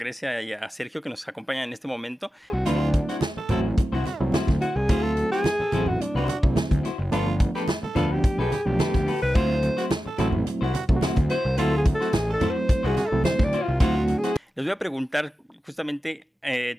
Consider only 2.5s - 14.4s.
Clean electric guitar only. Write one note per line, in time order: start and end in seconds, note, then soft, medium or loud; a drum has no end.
2.52 muted clean electric guitar stroke soft
2.66 2.86 E4 medium
2.66 2.81 F#4 medium
2.66 2.79 C5 medium
2.80 muted clean electric guitar stroke soft
2.93 muted clean electric guitar stroke soft
3.09 3.20 E4 medium
3.09 3.19 F#4 medium
3.09 3.19 C5 medium
3.22 muted clean electric guitar stroke soft
3.38 muted clean electric guitar stroke soft
3.50 3.65 E4 medium
3.50 3.65 F#4 medium
3.50 3.65 C5 medium
3.66 muted clean electric guitar stroke soft
3.79 muted clean electric guitar stroke soft
3.92 4.05 E4 medium
3.92 4.06 F#4 medium
3.92 4.06 C5 medium
4.06 muted clean electric guitar stroke soft
4.21 muted clean electric guitar stroke soft
4.34 4.48 E4 medium
4.34 4.49 F#4 medium
4.34 4.48 C5 medium
4.49 muted clean electric guitar stroke soft
4.61 4.73 E4 medium
4.61 4.73 F#4 medium
4.61 4.74 C5 medium
4.77 muted clean electric guitar stroke medium
4.89 5.04 E4 medium
4.89 5.04 F#4 medium
4.89 5.03 C5 medium
5.04 muted clean electric guitar stroke medium
5.17 muted clean electric guitar stroke soft
5.32 5.43 E4 medium
5.32 5.43 F#4 medium
5.32 5.42 C5 medium
5.45 muted clean electric guitar stroke soft
5.60 muted clean electric guitar stroke soft
5.73 5.88 E4 medium
5.73 5.88 F#4 medium
5.73 5.87 C5 loud
5.88 muted clean electric guitar stroke medium
6.02 muted clean electric guitar stroke soft
6.16 6.28 E4 medium
6.16 6.28 F#4 medium
6.16 6.29 C5 medium
6.29 muted clean electric guitar stroke soft
6.43 muted clean electric guitar stroke soft
6.56 muted clean electric guitar stroke soft
6.84 6.96 E4 medium
6.84 6.96 F#4 medium
6.84 6.97 C5 medium
6.98 muted clean electric guitar stroke soft
7.12 7.27 F4 medium
7.12 7.27 A4 medium
7.12 7.26 B4 medium
7.27 muted clean electric guitar stroke soft
7.41 muted clean electric guitar stroke soft
7.55 7.66 F4 medium
7.55 7.66 A4 medium
7.55 7.66 B4 medium
7.69 muted clean electric guitar stroke soft
7.83 muted clean electric guitar stroke soft
7.95 8.10 F4 medium
7.95 8.11 A4 medium
7.95 8.10 B4 medium
8.11 muted clean electric guitar stroke soft
8.24 muted clean electric guitar stroke soft
8.39 8.50 F4 medium
8.39 8.51 A4 medium
8.39 8.51 B4 medium
8.51 muted clean electric guitar stroke soft
8.67 muted clean electric guitar stroke medium
8.79 8.94 F4 medium
8.79 8.94 A4 medium
8.79 8.93 B4 medium
8.94 muted clean electric guitar stroke soft
9.07 9.19 F4 medium
9.07 9.19 A4 medium
9.07 9.20 B4 medium
9.22 muted clean electric guitar stroke soft
9.34 9.50 E4 medium
9.34 9.49 F#4 medium
9.34 9.48 C5 medium
9.50 muted clean electric guitar stroke soft
9.62 muted clean electric guitar stroke soft
9.77 9.89 E4 medium
9.77 9.88 F#4 medium
9.77 9.88 C5 medium
9.90 muted clean electric guitar stroke soft
10.06 muted clean electric guitar stroke soft
10.18 10.33 E4 loud
10.18 10.34 F#4 medium
10.18 10.32 C5 medium
10.34 muted clean electric guitar stroke medium
10.46 muted clean electric guitar stroke soft
10.61 10.73 E4 medium
10.61 10.74 F#4 medium
10.61 10.74 C5 medium
10.74 muted clean electric guitar stroke soft
10.89 muted clean electric guitar stroke soft
11.02 11.17 E4 medium
11.02 11.17 F#4 medium
11.02 11.16 C5 medium
11.17 muted clean electric guitar stroke medium
11.30 11.42 E4 medium
11.30 11.42 F#4 medium
11.30 11.42 C5 medium
11.45 muted clean electric guitar stroke medium
11.58 11.73 E4 medium
11.58 11.73 F#4 medium
11.58 11.72 C5 medium
11.73 muted clean electric guitar stroke soft
11.86 muted clean electric guitar stroke soft
12.00 12.12 E4 medium
12.00 12.11 F#4 medium
12.00 12.11 C5 medium
12.13 muted clean electric guitar stroke soft
12.28 muted clean electric guitar stroke soft
12.41 12.56 E4 medium
12.41 12.56 F#4 medium
12.41 12.55 C5 medium
12.56 muted clean electric guitar stroke soft
12.69 muted clean electric guitar stroke soft
12.83 12.96 E4 medium
12.83 12.96 F#4 medium
12.83 12.97 C5 medium
12.97 muted clean electric guitar stroke soft
13.11 muted clean electric guitar stroke soft
13.25 muted clean electric guitar stroke soft
13.40 muted clean electric guitar stroke soft
13.53 13.67 E4 medium
13.53 13.68 F#4 medium
13.53 13.66 C5 loud
13.68 muted clean electric guitar stroke soft
13.80 13.95 E4 medium
13.80 13.96 F#4 medium
13.80 13.94 C5 loud
13.96 muted clean electric guitar stroke medium
14.09 muted clean electric guitar stroke soft
14.24 14.34 E4 medium
14.24 14.34 F#4 medium
14.24 14.34 C5 medium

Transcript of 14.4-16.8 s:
les voy a preguntar justamente eh,